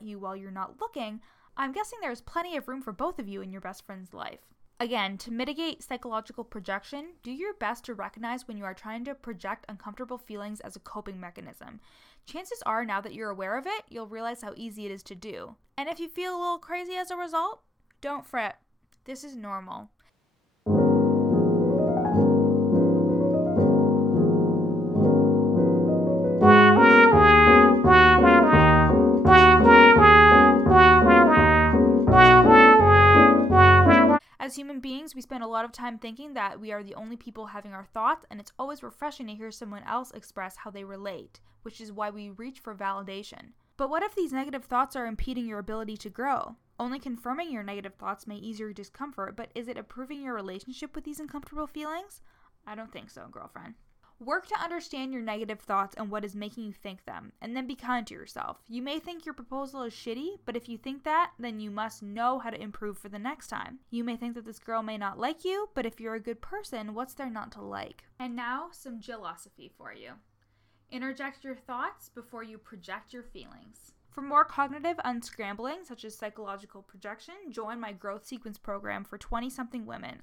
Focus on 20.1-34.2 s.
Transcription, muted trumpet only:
26.42 26.78 F#4 medium
26.77 27.13 A#4 medium
27.12 27.70 G#4 medium
27.86 28.24 F#4 medium
28.22 28.45 F4 medium
28.43 28.91 D#4 medium
29.27 29.59 F#4 medium
29.64 30.00 A#4 medium
29.98 30.55 G#4 medium
30.70 31.07 F#4 medium
31.05 31.29 F4 medium
31.27 31.75 D#4 medium
32.12 32.48 F#4 medium
32.46 32.82 A4 medium
32.80 33.38 G#4 medium
33.51 33.88 F#4 medium
33.86 34.08 E4 medium
34.09 34.20 D4 medium

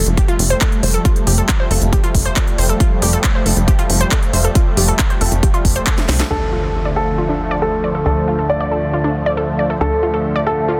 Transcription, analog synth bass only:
0.06 0.21 F1 medium
0.39 0.54 F1 medium
0.83 0.98 F1 medium
1.27 1.42 F1 loud
1.71 1.78 F1 loud
1.82 1.96 F1 medium
2.15 2.29 F1 medium
2.58 2.73 F1 medium
3.02 3.17 F1 loud
3.46 3.53 F1 loud
3.57 3.71 F1 medium
3.90 4.04 F1 medium
4.33 4.48 F1 medium
4.77 4.92 F1 loud
5.21 5.28 F1 loud
5.32 5.47 F1 medium
5.65 5.80 F1 loud
6.09 6.23 C2 medium
6.31 8.04 D2 medium
8.06 9.79 D2 medium
9.81 10.79 D2 medium

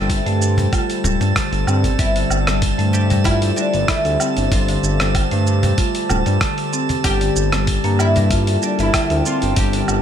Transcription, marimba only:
0.00 0.25 G3 medium
0.26 0.40 A3 loud
0.58 0.72 G3 medium
0.73 0.82 F4 medium
1.04 1.20 G3 medium
1.36 1.45 D3 medium
1.67 1.83 C4 medium
1.99 2.09 G3 medium
2.16 2.46 D3 medium
2.47 2.77 G3 medium
2.78 2.93 A3 loud
3.10 3.25 G3 medium
3.25 3.35 F4 medium
3.57 3.73 G3 medium
3.88 3.98 D3 medium
4.20 4.36 C4 medium
4.52 4.61 G3 medium
4.69 4.98 D3 medium
5.00 5.30 G3 medium
5.32 5.46 A3 loud
5.63 5.77 G3 medium
5.78 5.88 F4 medium
6.09 6.25 G3 medium
6.41 6.51 D3 medium
6.73 6.89 C4 medium
7.04 7.14 G3 medium
7.21 7.51 D3 medium
7.53 7.83 G3 medium
7.85 7.99 A#3 loud
8.16 8.30 G3 medium
8.31 8.40 F4 medium
8.62 8.78 G3 medium
8.94 9.03 D3 medium
9.25 9.41 C4 medium
9.57 9.67 G3 medium
9.74 10.01 D3 medium

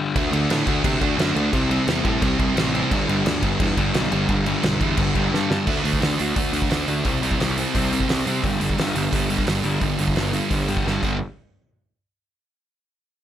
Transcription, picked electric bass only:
0.16 0.28 D2 loud
0.32 0.45 D2 loud
0.50 0.62 A2 medium
0.67 0.80 D2 loud
0.84 0.97 C3 medium
1.02 1.14 D2 medium
1.18 1.31 F#2 medium
1.35 1.48 D2 loud
1.53 1.78 C2 loud
1.87 2.00 E2 loud
2.05 2.17 A2 loud
2.22 2.35 C2 medium
2.39 2.52 C2 loud
2.57 2.81 A1 loud
2.92 3.04 G1 loud
3.09 3.21 G1 medium
3.26 3.38 D2 loud
3.42 3.55 G1 loud
3.60 3.72 E2 medium
3.77 3.90 G1 loud
3.94 4.07 B1 medium
4.11 4.24 G1 loud
4.29 4.54 G1 loud
4.64 4.76 B1 medium
4.81 4.93 E2 loud
4.98 5.10 G1 loud
5.15 5.28 G1 medium
5.32 5.57 G2 medium
5.67 5.79 D2 loud
5.84 5.96 D2 medium
6.02 6.14 D2 loud
6.20 6.32 D2 loud
6.37 6.60 D2 medium
6.71 6.82 D2 loud
6.88 7.00 D2 loud
7.05 7.17 C2 loud
7.22 7.34 C2 medium
7.40 7.63 C2 medium
7.75 7.98 C2 medium
8.09 8.21 C2 medium
8.26 8.38 C3 medium
8.44 8.55 G1 loud
8.62 8.73 G1 medium
8.79 8.90 G1 medium
8.95 9.07 G1 medium
9.13 9.36 G1 medium
9.47 9.59 G1 medium
9.64 9.76 G1 loud
9.82 9.93 G1 loud
9.99 10.11 G1 medium
10.16 10.39 G1 medium
10.51 10.75 G1 medium
10.86 10.97 G1 medium
11.03 11.19 G1 medium

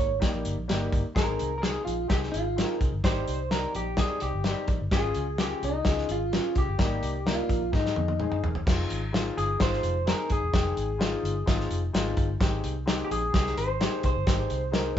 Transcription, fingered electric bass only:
0.00 0.17 G#1 medium
0.34 0.43 A#1 medium
0.46 0.55 G1 medium
0.58 0.67 A#1 medium
0.70 0.88 G1 medium
0.93 1.02 G1 medium
1.16 1.35 G#1 medium
1.40 1.77 C2 medium
1.86 2.05 A#1 medium
2.10 2.29 C2 loud
2.34 2.62 G#1 medium
2.81 2.90 C2 medium
2.92 3.02 G1 medium
3.28 3.65 C2 medium
3.75 4.03 A#1 medium
4.22 4.31 C2 medium
4.34 4.52 G1 medium
4.68 4.78 A#1 medium
4.81 4.90 G1 medium
5.15 5.53 C#2 medium
5.63 5.81 C2 medium
5.86 6.04 C#2 medium
6.09 6.37 G#1 medium
6.56 6.65 C2 medium
6.67 6.77 G1 medium
6.79 6.98 G#1 medium
7.02 7.40 C2 medium
7.50 7.75 A#1 medium
7.73 7.92 G#2 medium
7.97 8.25 F2 medium
8.32 8.41 G2 medium
8.44 8.62 E1 medium
8.67 8.86 F1 medium
8.91 9.28 G#1 medium
9.38 9.56 G1 medium
9.60 9.79 G#1 medium
9.83 10.11 F1 medium
10.31 10.40 G#1 medium
10.42 10.51 E1 medium
10.54 10.72 F1 medium
10.77 11.14 G#1 medium
11.23 11.42 G1 medium
11.47 11.66 G#1 medium
11.71 11.89 F1 medium
11.94 12.12 G#1 loud
12.17 12.36 G1 medium
12.41 12.59 G#1 loud
12.64 13.01 C2 medium
13.11 13.29 A#1 medium
13.34 13.53 C2 medium
13.57 13.85 G#1 medium
14.04 14.14 C2 medium
14.15 14.25 G1 medium
14.27 14.46 G#1 loud
14.51 14.97 C2 medium

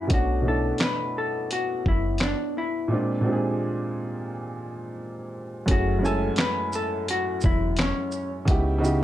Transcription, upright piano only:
0.00 0.12 F#2 medium
0.00 0.12 A#3 medium
0.00 0.10 C#4 medium
0.00 0.12 E4 medium
0.00 0.12 G#4 medium
0.07 0.37 B2 medium
0.07 0.37 A3 medium
0.07 0.38 C#4 medium
0.11 0.39 D4 medium
0.11 0.39 F#4 medium
0.42 1.49 B2 medium
0.42 1.50 A3 medium
0.42 1.50 C#4 medium
0.46 1.51 D4 medium
0.46 1.52 E4 medium
2.88 3.16 A#2 medium
2.88 3.17 G#3 medium
2.88 3.18 C4 medium
2.92 3.19 D4 medium
2.92 3.19 F4 medium
3.21 4.28 A#2 medium
3.21 4.29 G#3 medium
3.21 4.29 C4 medium
3.25 4.30 D4 medium
3.25 3.33 G4 medium
3.32 4.34 G#4 medium
5.66 5.95 F#2 medium
5.66 5.96 A3 medium
5.66 5.97 C#4 medium
5.71 5.97 E4 medium
5.71 5.98 G#4 medium
5.99 7.07 F#2 medium
5.99 6.10 G#3 medium
5.99 7.08 C#4 medium
5.99 7.09 E4 medium
6.05 7.11 A3 medium
6.05 7.10 G#5 medium
8.45 8.74 C#3 medium
8.45 8.75 B3 medium
8.45 8.76 D#4 medium
8.49 8.76 E4 medium
8.49 8.77 G4 loud
8.79 9.03 C#3 medium
8.79 9.03 B3 medium
8.79 9.03 D#4 medium
8.83 9.03 E4 medium
8.83 9.03 G4 medium

